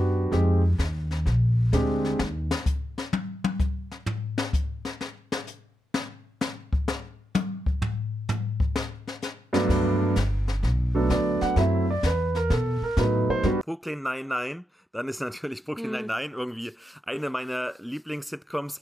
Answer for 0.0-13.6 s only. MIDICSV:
0, 0, Header, 1, 5, 480
1, 0, Start_track
1, 0, Key_signature, 1, "major"
1, 0, Tempo, 468750
1, 331, Time_signature, 4, 2, 24, 8
1, 13940, End_track
2, 0, Start_track
2, 0, Title_t, "Grand piano"
2, 0, Program_c, 0, 0
2, 0, Note_on_c, 0, 59, 60
2, 0, Note_on_c, 0, 62, 58
2, 0, Note_on_c, 0, 66, 71
2, 0, Note_on_c, 0, 67, 62
2, 296, Note_off_c, 0, 67, 0
2, 298, Note_off_c, 0, 59, 0
2, 302, Note_off_c, 0, 62, 0
2, 305, Note_off_c, 0, 66, 0
2, 322, Note_on_c, 0, 56, 59
2, 331, Note_on_c, 0, 60, 55
2, 332, Note_on_c, 0, 67, 71
2, 333, Note_on_c, 0, 63, 54
2, 617, Note_off_c, 0, 56, 0
2, 621, Note_off_c, 0, 60, 0
2, 622, Note_off_c, 0, 63, 0
2, 622, Note_off_c, 0, 67, 0
2, 1769, Note_on_c, 0, 56, 67
2, 1775, Note_on_c, 0, 62, 58
2, 1776, Note_on_c, 0, 60, 57
2, 1779, Note_on_c, 0, 67, 68
2, 2250, Note_off_c, 0, 56, 0
2, 2253, Note_off_c, 0, 62, 0
2, 2254, Note_off_c, 0, 60, 0
2, 2255, Note_off_c, 0, 67, 0
2, 9756, Note_on_c, 0, 43, 89
2, 9756, Note_on_c, 0, 54, 80
2, 9764, Note_on_c, 0, 57, 74
2, 9765, Note_on_c, 0, 59, 79
2, 9766, Note_on_c, 0, 62, 97
2, 10368, Note_off_c, 0, 43, 0
2, 10368, Note_off_c, 0, 54, 0
2, 10372, Note_off_c, 0, 57, 0
2, 10373, Note_off_c, 0, 59, 0
2, 10373, Note_off_c, 0, 62, 0
2, 11209, Note_on_c, 0, 54, 62
2, 11212, Note_on_c, 0, 59, 57
2, 11213, Note_on_c, 0, 57, 59
2, 11215, Note_on_c, 0, 69, 76
2, 11218, Note_on_c, 0, 62, 70
2, 11365, Note_off_c, 0, 69, 0
2, 11374, Note_on_c, 0, 74, 84
2, 11683, Note_off_c, 0, 74, 0
2, 11691, Note_on_c, 0, 78, 91
2, 11814, Note_off_c, 0, 54, 0
2, 11816, Note_off_c, 0, 57, 0
2, 11816, Note_off_c, 0, 59, 0
2, 11819, Note_off_c, 0, 62, 0
2, 11843, Note_off_c, 0, 78, 0
2, 11844, Note_on_c, 0, 54, 66
2, 11846, Note_on_c, 0, 60, 58
2, 11850, Note_on_c, 0, 57, 58
2, 11853, Note_on_c, 0, 64, 69
2, 11874, Note_on_c, 0, 76, 78
2, 12135, Note_off_c, 0, 54, 0
2, 12136, Note_off_c, 0, 60, 0
2, 12138, Note_off_c, 0, 57, 0
2, 12140, Note_off_c, 0, 64, 0
2, 12173, Note_off_c, 0, 76, 0
2, 12191, Note_on_c, 0, 74, 84
2, 12332, Note_off_c, 0, 74, 0
2, 12349, Note_on_c, 0, 71, 74
2, 12650, Note_off_c, 0, 71, 0
2, 12658, Note_on_c, 0, 70, 84
2, 12806, Note_off_c, 0, 70, 0
2, 12823, Note_on_c, 0, 69, 71
2, 13128, Note_off_c, 0, 69, 0
2, 13142, Note_on_c, 0, 70, 77
2, 13287, Note_on_c, 0, 54, 58
2, 13288, Note_off_c, 0, 70, 0
2, 13290, Note_on_c, 0, 57, 55
2, 13290, Note_on_c, 0, 59, 50
2, 13295, Note_on_c, 0, 63, 63
2, 13310, Note_on_c, 0, 71, 68
2, 13611, Note_off_c, 0, 71, 0
2, 13622, Note_on_c, 0, 72, 98
2, 13756, Note_off_c, 0, 59, 0
2, 13766, Note_off_c, 0, 54, 0
2, 13768, Note_off_c, 0, 57, 0
2, 13768, Note_off_c, 0, 72, 0
2, 13768, Note_on_c, 0, 55, 66
2, 13770, Note_off_c, 0, 63, 0
2, 13771, Note_on_c, 0, 59, 60
2, 13773, Note_on_c, 0, 62, 61
2, 13776, Note_on_c, 0, 66, 72
2, 13784, Note_on_c, 0, 71, 69
2, 13940, Note_off_c, 0, 55, 0
2, 13940, Note_off_c, 0, 59, 0
2, 13940, Note_off_c, 0, 62, 0
2, 13940, Note_off_c, 0, 66, 0
2, 13940, Note_off_c, 0, 71, 0
2, 13940, End_track
3, 0, Start_track
3, 0, Title_t, "Upright bass"
3, 0, Program_c, 1, 32
3, 0, Note_on_c, 1, 42, 87
3, 312, Note_off_c, 1, 42, 0
3, 323, Note_on_c, 1, 41, 84
3, 792, Note_off_c, 1, 41, 0
3, 803, Note_on_c, 1, 39, 88
3, 1273, Note_off_c, 1, 39, 0
3, 1284, Note_on_c, 1, 34, 78
3, 1753, Note_off_c, 1, 34, 0
3, 1762, Note_on_c, 1, 38, 83
3, 2232, Note_off_c, 1, 38, 0
3, 2247, Note_on_c, 1, 39, 85
3, 2562, Note_off_c, 1, 39, 0
3, 9922, Note_on_c, 1, 43, 80
3, 10390, Note_off_c, 1, 43, 0
3, 10402, Note_on_c, 1, 31, 78
3, 10869, Note_off_c, 1, 31, 0
3, 10882, Note_on_c, 1, 35, 82
3, 11349, Note_off_c, 1, 35, 0
3, 11359, Note_on_c, 1, 38, 83
3, 11662, Note_off_c, 1, 38, 0
3, 11838, Note_on_c, 1, 42, 82
3, 12307, Note_off_c, 1, 42, 0
3, 12318, Note_on_c, 1, 40, 79
3, 12787, Note_off_c, 1, 40, 0
3, 12799, Note_on_c, 1, 47, 87
3, 13102, Note_off_c, 1, 47, 0
3, 13278, Note_on_c, 1, 45, 92
3, 13582, Note_off_c, 1, 45, 0
3, 13756, Note_on_c, 1, 43, 85
3, 13940, Note_off_c, 1, 43, 0
3, 13940, End_track
4, 0, Start_track
4, 0, Title_t, "Muted upright bass strokes"
4, 11689, Note_on_c, 9, 29, 41
4, 11791, Note_off_c, 9, 29, 0
4, 13122, Note_on_c, 9, 29, 38
4, 13225, Note_off_c, 9, 29, 0
4, 13609, Note_on_c, 9, 29, 42
4, 13712, Note_off_c, 9, 29, 0
4, 13940, End_track
5, 0, Start_track
5, 0, Title_t, "Drums"
5, 327, Note_on_c, 9, 36, 22
5, 331, Note_on_c, 9, 25, 45
5, 331, Note_on_c, 9, 38, 43
5, 429, Note_off_c, 9, 36, 0
5, 433, Note_off_c, 9, 38, 0
5, 808, Note_on_c, 9, 36, 18
5, 809, Note_on_c, 9, 44, 60
5, 812, Note_on_c, 9, 38, 58
5, 911, Note_off_c, 9, 36, 0
5, 912, Note_off_c, 9, 44, 0
5, 915, Note_off_c, 9, 38, 0
5, 1134, Note_on_c, 9, 38, 36
5, 1236, Note_off_c, 9, 38, 0
5, 1289, Note_on_c, 9, 36, 25
5, 1293, Note_off_c, 9, 25, 0
5, 1293, Note_on_c, 9, 25, 49
5, 1293, Note_on_c, 9, 38, 44
5, 1391, Note_off_c, 9, 36, 0
5, 1395, Note_off_c, 9, 38, 0
5, 1768, Note_on_c, 9, 36, 26
5, 1768, Note_on_c, 9, 44, 57
5, 1771, Note_on_c, 9, 38, 55
5, 1870, Note_off_c, 9, 36, 0
5, 1870, Note_off_c, 9, 44, 0
5, 1873, Note_off_c, 9, 38, 0
5, 2094, Note_on_c, 9, 38, 39
5, 2197, Note_off_c, 9, 38, 0
5, 2245, Note_on_c, 9, 38, 92
5, 2348, Note_off_c, 9, 38, 0
5, 2570, Note_on_c, 9, 38, 93
5, 2638, Note_off_c, 9, 25, 0
5, 2672, Note_off_c, 9, 38, 0
5, 2724, Note_on_c, 9, 36, 74
5, 2724, Note_on_c, 9, 44, 52
5, 2826, Note_off_c, 9, 44, 0
5, 2827, Note_off_c, 9, 36, 0
5, 3049, Note_on_c, 9, 38, 45
5, 3152, Note_off_c, 9, 38, 0
5, 3205, Note_on_c, 9, 48, 95
5, 3307, Note_off_c, 9, 48, 0
5, 3526, Note_on_c, 9, 48, 85
5, 3628, Note_off_c, 9, 48, 0
5, 3681, Note_on_c, 9, 44, 55
5, 3682, Note_on_c, 9, 36, 75
5, 3784, Note_off_c, 9, 44, 0
5, 3785, Note_off_c, 9, 36, 0
5, 4008, Note_on_c, 9, 38, 39
5, 4111, Note_off_c, 9, 38, 0
5, 4161, Note_on_c, 9, 43, 98
5, 4264, Note_off_c, 9, 43, 0
5, 4482, Note_on_c, 9, 38, 90
5, 4585, Note_off_c, 9, 38, 0
5, 4642, Note_on_c, 9, 36, 75
5, 4643, Note_on_c, 9, 44, 53
5, 4745, Note_off_c, 9, 36, 0
5, 4746, Note_off_c, 9, 44, 0
5, 4966, Note_on_c, 9, 38, 49
5, 5068, Note_off_c, 9, 38, 0
5, 5127, Note_on_c, 9, 38, 49
5, 5230, Note_off_c, 9, 38, 0
5, 5448, Note_on_c, 9, 38, 88
5, 5551, Note_off_c, 9, 38, 0
5, 5601, Note_on_c, 9, 44, 53
5, 5703, Note_off_c, 9, 44, 0
5, 6084, Note_on_c, 9, 38, 100
5, 6186, Note_off_c, 9, 38, 0
5, 6563, Note_on_c, 9, 44, 57
5, 6566, Note_on_c, 9, 38, 93
5, 6665, Note_off_c, 9, 44, 0
5, 6668, Note_off_c, 9, 38, 0
5, 6887, Note_on_c, 9, 36, 78
5, 6990, Note_off_c, 9, 36, 0
5, 7044, Note_on_c, 9, 38, 101
5, 7147, Note_off_c, 9, 38, 0
5, 7523, Note_on_c, 9, 44, 56
5, 7526, Note_on_c, 9, 48, 97
5, 7625, Note_off_c, 9, 44, 0
5, 7628, Note_off_c, 9, 48, 0
5, 7848, Note_on_c, 9, 36, 73
5, 7950, Note_off_c, 9, 36, 0
5, 8005, Note_on_c, 9, 43, 94
5, 8108, Note_off_c, 9, 43, 0
5, 8485, Note_on_c, 9, 44, 56
5, 8488, Note_on_c, 9, 43, 100
5, 8588, Note_off_c, 9, 44, 0
5, 8591, Note_off_c, 9, 43, 0
5, 8807, Note_on_c, 9, 36, 77
5, 8909, Note_off_c, 9, 36, 0
5, 8966, Note_on_c, 9, 38, 95
5, 9069, Note_off_c, 9, 38, 0
5, 9292, Note_on_c, 9, 38, 38
5, 9395, Note_off_c, 9, 38, 0
5, 9445, Note_on_c, 9, 44, 58
5, 9448, Note_on_c, 9, 38, 49
5, 9547, Note_off_c, 9, 44, 0
5, 9550, Note_off_c, 9, 38, 0
5, 9769, Note_on_c, 9, 38, 97
5, 9872, Note_off_c, 9, 38, 0
5, 9924, Note_on_c, 9, 36, 67
5, 9930, Note_on_c, 9, 25, 45
5, 9930, Note_on_c, 9, 38, 42
5, 9930, Note_on_c, 9, 49, 67
5, 10027, Note_off_c, 9, 36, 0
5, 10033, Note_off_c, 9, 38, 0
5, 10033, Note_off_c, 9, 49, 0
5, 10401, Note_on_c, 9, 44, 62
5, 10404, Note_on_c, 9, 36, 22
5, 10405, Note_on_c, 9, 38, 55
5, 10504, Note_off_c, 9, 44, 0
5, 10506, Note_off_c, 9, 36, 0
5, 10507, Note_off_c, 9, 38, 0
5, 10730, Note_on_c, 9, 38, 38
5, 10833, Note_off_c, 9, 38, 0
5, 10883, Note_on_c, 9, 36, 19
5, 10886, Note_off_c, 9, 25, 0
5, 10886, Note_on_c, 9, 25, 52
5, 10886, Note_on_c, 9, 38, 41
5, 10986, Note_off_c, 9, 36, 0
5, 10989, Note_off_c, 9, 38, 0
5, 11363, Note_on_c, 9, 36, 19
5, 11364, Note_on_c, 9, 44, 54
5, 11367, Note_on_c, 9, 38, 55
5, 11465, Note_off_c, 9, 36, 0
5, 11466, Note_off_c, 9, 44, 0
5, 11469, Note_off_c, 9, 38, 0
5, 11685, Note_on_c, 9, 38, 36
5, 11787, Note_off_c, 9, 38, 0
5, 11838, Note_off_c, 9, 25, 0
5, 11838, Note_on_c, 9, 25, 39
5, 11838, Note_on_c, 9, 38, 43
5, 11841, Note_on_c, 9, 36, 25
5, 11941, Note_off_c, 9, 38, 0
5, 11943, Note_off_c, 9, 36, 0
5, 12317, Note_on_c, 9, 44, 47
5, 12320, Note_on_c, 9, 38, 62
5, 12321, Note_on_c, 9, 36, 23
5, 12419, Note_off_c, 9, 44, 0
5, 12423, Note_off_c, 9, 38, 0
5, 12424, Note_off_c, 9, 36, 0
5, 12645, Note_on_c, 9, 38, 36
5, 12747, Note_off_c, 9, 38, 0
5, 12802, Note_off_c, 9, 25, 0
5, 12802, Note_on_c, 9, 25, 46
5, 12802, Note_on_c, 9, 38, 43
5, 12803, Note_on_c, 9, 36, 22
5, 12905, Note_off_c, 9, 36, 0
5, 12905, Note_off_c, 9, 38, 0
5, 13278, Note_on_c, 9, 44, 53
5, 13281, Note_on_c, 9, 36, 22
5, 13281, Note_on_c, 9, 38, 62
5, 13381, Note_off_c, 9, 44, 0
5, 13384, Note_off_c, 9, 36, 0
5, 13384, Note_off_c, 9, 38, 0
5, 13756, Note_off_c, 9, 25, 0
5, 13756, Note_on_c, 9, 25, 51
5, 13756, Note_on_c, 9, 38, 43
5, 13760, Note_on_c, 9, 36, 25
5, 13858, Note_off_c, 9, 38, 0
5, 13862, Note_off_c, 9, 36, 0
5, 13940, Note_off_c, 9, 25, 0
5, 13940, End_track
0, 0, End_of_file